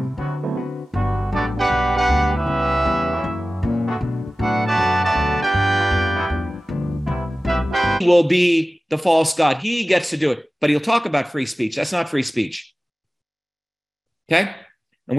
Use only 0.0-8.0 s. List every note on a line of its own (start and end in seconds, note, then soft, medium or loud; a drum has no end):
0.00 0.17 C3 loud
0.17 0.35 C3 medium
0.17 0.44 D3 soft
0.17 0.55 D3 medium
0.17 0.35 F#3 medium
0.17 0.35 B3 medium
0.17 0.44 C4 medium
0.17 0.35 F#4 loud
0.17 0.45 F#4 medium
0.17 0.45 B4 medium
0.43 0.55 F#3 medium
0.43 0.55 A3 medium
0.43 0.55 B3 medium
0.43 0.55 C4 medium
0.43 0.55 E4 medium
0.55 0.82 D3 medium
0.55 0.82 C4 medium
0.55 0.83 F#4 medium
0.55 0.83 B4 medium
0.94 1.31 G1 loud
0.94 1.21 G2 medium
0.94 1.30 D3 medium
0.94 1.21 F#3 medium
0.94 1.30 G3 medium
0.94 1.31 B3 medium
0.94 1.22 B3 medium
0.94 1.22 D4 medium
0.94 1.31 F#4 loud
1.32 1.69 A1 medium
1.32 1.59 G2 medium
1.32 1.49 D3 medium
1.32 1.43 F#3 medium
1.32 1.59 F#3 medium
1.32 1.49 G3 medium
1.32 1.49 B3 medium
1.32 1.43 B3 medium
1.32 1.60 B3 medium
1.32 1.46 B3 medium
1.32 1.44 D4 medium
1.32 1.60 D4 medium
1.32 1.45 F#4 medium
1.32 1.46 G4 medium
1.32 1.49 A4 medium
1.32 1.46 D5 medium
1.57 1.93 B3 medium
1.57 1.93 D4 loud
1.57 1.94 D4 medium
1.57 1.93 G4 medium
1.57 1.94 G4 medium
1.57 1.94 B4 medium
1.57 1.94 F#5 loud
1.70 2.07 B1 medium
1.70 1.97 G2 medium
1.70 1.97 F#3 medium
1.70 1.98 B3 medium
1.70 1.98 D4 medium
1.96 2.31 B3 loud
1.96 2.32 D4 medium
1.96 2.32 G4 loud
1.96 2.32 G4 medium
1.96 2.33 B4 medium
1.96 2.32 F#5 loud
2.08 2.46 D2 loud
2.08 2.36 G2 medium
2.08 2.36 F#3 medium
2.08 2.36 B3 medium
2.08 2.36 D4 medium
2.34 3.20 G3 medium
2.34 3.20 B3 medium
2.34 3.47 C#4 medium
2.34 3.45 E4 medium
2.34 3.21 G4 medium
2.34 3.21 B4 medium
2.34 3.47 E5 loud
2.46 2.84 C#2 medium
2.46 2.74 C#3 medium
2.46 2.74 G3 medium
2.46 2.75 B3 medium
2.46 2.75 E4 medium
2.85 3.23 E2 loud
2.85 3.12 C#3 medium
2.85 3.12 G3 medium
2.85 3.12 B3 medium
2.85 3.13 E4 medium
3.11 3.60 C#3 loud
3.11 3.60 F#3 medium
3.11 3.59 A#3 medium
3.11 3.59 E4 loud
3.23 3.50 F#2 medium
3.23 3.61 F#2 loud
3.23 3.51 E3 medium
3.23 3.51 A#3 medium
3.23 3.52 C#4 medium
3.62 3.89 F#2 medium
3.62 4.00 A#2 loud
3.62 3.89 E3 medium
3.62 3.89 A#3 medium
3.62 3.90 C#4 medium
3.86 3.95 D3 loud
3.86 3.96 A3 medium
3.86 3.96 B3 loud
3.86 3.96 F#4 loud
4.01 4.27 B2 medium
4.01 4.24 B2 medium
4.01 4.27 F#3 medium
4.01 4.28 A3 medium
4.01 4.29 D4 medium
4.27 muted upright bass stroke soft
4.39 4.76 A2 loud
4.39 4.65 B2 medium
4.39 4.66 F#3 medium
4.39 4.63 A3 medium
4.39 4.66 A3 medium
4.39 4.63 D4 medium
4.39 4.67 D4 medium
4.39 4.64 D4 medium
4.39 4.63 F#4 medium
4.39 4.64 A4 medium
4.39 4.64 B4 medium
4.39 4.64 F#5 loud
4.66 5.00 D3 medium
4.66 5.00 F#3 medium
4.66 5.01 A3 loud
4.66 5.01 F#4 loud
4.66 5.01 B4 loud
4.66 5.01 D5 loud
4.66 5.01 A5 loud
4.77 5.14 F#2 medium
4.77 5.04 B2 medium
4.77 5.36 D3 loud
4.77 5.04 F#3 medium
4.77 5.35 A3 medium
4.77 5.05 A3 medium
4.77 5.36 B3 medium
4.77 5.05 D4 medium
4.77 5.35 F#4 loud
5.03 5.39 D3 loud
5.03 5.39 F#3 loud
5.03 5.39 A3 loud
5.03 5.39 F#4 medium
5.03 5.39 B4 medium
5.03 5.39 D5 medium
5.03 5.39 A5 loud
5.15 5.39 D2 loud
5.15 5.42 B2 medium
5.15 5.43 F#3 medium
5.15 5.43 A3 medium
5.15 5.43 D4 medium
5.41 6.52 B3 medium
5.41 6.52 D4 medium
5.41 6.52 F4 medium
5.41 6.52 G4 medium
5.41 6.53 B4 medium
5.41 6.53 D5 medium
5.41 6.53 G5 loud
5.41 muted upright bass stroke soft
5.54 5.90 G2 medium
5.54 5.81 G2 medium
5.54 5.81 F3 medium
5.54 5.82 B3 medium
5.54 5.82 D4 medium
5.78 6.14 D3 loud
5.78 6.15 G3 medium
5.78 6.15 B3 medium
5.78 6.15 F4 loud
5.91 6.28 F2 loud
5.91 6.19 G2 medium
5.91 6.19 F3 medium
5.91 6.19 B3 medium
5.91 6.20 D4 medium
6.16 6.25 D3 loud
6.16 6.25 G3 loud
6.16 6.25 B3 loud
6.16 6.25 E4 loud
6.30 6.53 E2 medium
6.30 6.57 G2 medium
6.30 6.57 F3 medium
6.30 6.58 B3 medium
6.30 6.58 D4 medium
6.55 muted upright bass stroke soft
6.69 7.06 D2 loud
6.69 6.95 G2 medium
6.69 6.96 F3 medium
6.69 6.96 B3 medium
6.69 6.96 D4 medium
7.06 7.44 C2 medium
7.06 7.33 C3 medium
7.06 7.24 C3 medium
7.06 7.23 G3 medium
7.06 7.34 G3 medium
7.06 7.23 B3 medium
7.06 7.34 B3 medium
7.06 7.24 E4 loud
7.06 7.34 E4 medium
7.45 7.68 B1 loud
7.45 7.71 C3 medium
7.45 7.72 G3 medium
7.45 7.57 G3 medium
7.45 7.72 B3 medium
7.45 7.57 B3 medium
7.45 7.58 C4 medium
7.45 7.72 E4 medium
7.45 7.58 E4 medium
7.45 7.59 G4 medium
7.45 7.59 B4 medium
7.45 7.58 E5 medium
7.71 8.00 B2 medium
7.71 8.00 E4 loud
7.71 8.00 G4 medium
7.71 8.00 B4 loud
7.71 8.00 C5 loud
7.71 8.00 G5 loud
7.71 muted upright bass stroke soft
7.83 8.00 G1 medium
7.83 8.00 C3 soft
7.83 8.00 G3 medium
7.83 8.00 B3 medium
7.83 8.00 E4 medium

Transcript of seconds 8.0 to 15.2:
will be the false God. He gets to do it, but he'll talk about free speech. That's not free speech. Okay. And